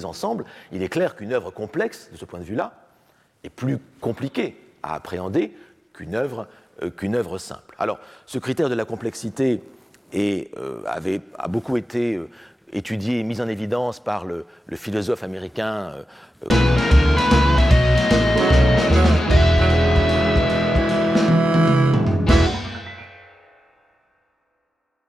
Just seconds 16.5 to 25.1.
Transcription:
16.50 B1 E2 C#3 B4, snare, ride
16.77 E2 C#3 A#4, snare, ride
16.90 D2 E2 D3 A#4, kick, snare, ride
17.16 E2 D3 B4, snare, ride
17.30 C#2 E2 C#3, snare, ride
17.56 E2 C#3 E5, kick, snare, ride
17.69 B1 B2 F#3 D#5, kick, snare, ride
17.95 B2 F#3, snare, ride
18.08 A1 B2 G#3, snare, ride
18.35 B2 F#3 G#3 A3 C#4 D#4 G#4, snare, ride
18.40 F#3
18.48 B1 B2 A3, kick, snare
18.54 C#3
18.74 B2 A3, snare
18.81 F#3
18.88 D#2 B2 G#3, snare
18.95 F#3
19.04 snare
19.15 B2 G#3
19.27 E1 E2 E3 G#3 D4 E4 F#4 G#4, kick, crash
19.31 F#4 E5
19.56 F#3, kick, crash
19.70 C#3 B4, crash
19.77 D5
19.85 F#5
19.94 B5, kick, crash
20.04 D6
20.09 crash
20.15 F#6
20.26 B6
20.36 B2 D7, kick, crash
20.49 crash
20.75 E3, kick, crash
20.89 E3, crash
21.15 snare
21.28 high tom
21.54 high tom
21.67 mid tom
21.94 mid tom
22.07 floor tom
22.27 E1 E2 E3 G#3 D4 F#4 B4 E5, kick, snare, crash
22.31 G#4
22.36 D5
22.45 F#5
22.54 B5
22.64 D6
22.75 F#6
22.87 B6
22.98 D7

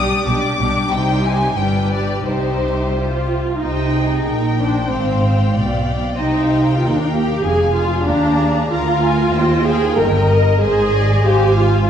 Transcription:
Already playing: G3 D4 G4 D5 D#6
0.26 B1 B2 G3 D4 G4 D5 D6
0.58 B1 B2 G3 D4 G4 D5
0.91 C2 C3 G3 D#4 G4 C5 G5
1.24 G#5
1.58 G1 G2 G3 D4 G4 B4 G5
1.92 D5
2.25 C2 C3 G3 D#4 G4 C5
2.94 F4
3.62 C2 C3 D#4 C5 D#5 G5
3.95 G#4
4.27 A#1 A#2 A#4 G5
4.60 D4 C5
4.91 G#1 G#2 C4 F5
5.54 B1 B2 D5
5.85 D5
6.17 C2 C3 D#4 C5 D#5 G5
6.48 F5
6.78 D#2 F4 A#4
6.87 D#4
6.96 D4
7.05 D#4
7.14 G4
7.44 F1 F2 G#4 G#5
7.75 F4
8.05 D#2 D4 G4 A#5
8.37 G#4
8.70 D2 F4 A#4 F5 A#5
9.02 G#5
9.33 D#2 C5 D#5 G5
9.66 G#4 F5
9.96 G1 G2 A#4 D#5 G5
10.29 D#5
10.60 G#1 G#2 G#4 C5 D#5 G#5
10.95 D5
11.24 G#1 G#2 G4 C5 F5 G#5
11.57 F4

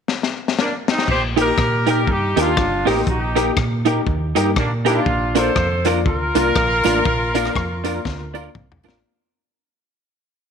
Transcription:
0.08 snare
0.23 snare
0.48 snare
0.59 A#3 D4, snare
0.88 C4 D#4, snare
0.99 snare
1.08 A#1 G4 C5, kick, crash
1.36 A#3 D#4 G4 A#4, closed hi-hat
1.58 A#2, kick, cross-stick
1.86 A#3 D#4 G4 A#4, closed hi-hat
2.07 G2 D#4 G4, kick
2.36 D#2 A#3 D4 D#4 F4 G4 A#4, closed hi-hat
2.57 G1 D#4 G4, kick, cross-stick
2.85 A1 A#3 C4 D#4 G4 A#4, cross-stick, open hi-hat
3.07 A#1 D#4 G4, kick, hi-hat pedal
3.35 A#3 D#4 G4 A#4, closed hi-hat
3.57 A#2, kick, cross-stick
3.85 A#3 D#4 G4 A#4, closed hi-hat
4.07 D#2, kick
4.35 G2 A#3 D#4 G4 A#4, closed hi-hat
4.56 A#2 A#3 D4, kick, cross-stick
4.85 A#3 D4 D#4 F4 G4 A#4, closed hi-hat
5.06 A#1, kick
5.35 A#3 D4 F4 A4 A#4 C5, closed hi-hat, tambourine
5.56 F2, kick, cross-stick
5.85 A#3 D4 F4 A#4, closed hi-hat, tambourine
6.06 D2 F4 A#4, kick
6.34 C2 A#3 D4 F4 A#4, closed hi-hat, tambourine
6.55 A#1 D4 F4, kick, cross-stick
6.84 A1 A#3 D4 F4 A#4, closed hi-hat, tambourine
7.05 A#1, kick
7.34 A#3 D4 F4 A#4, closed hi-hat, tambourine
7.45 cross-stick
7.55 F2, kick, cross-stick
7.84 A#3 D4 F4 A#4, closed hi-hat, tambourine
8.05 D2, kick, snare
8.33 A#3 D4 F4 A#4, tambourine
8.55 C2, kick, mid tom
8.72 floor tom
8.83 A1 A#3 D4 F4 A#4, tambourine
8.89 snare

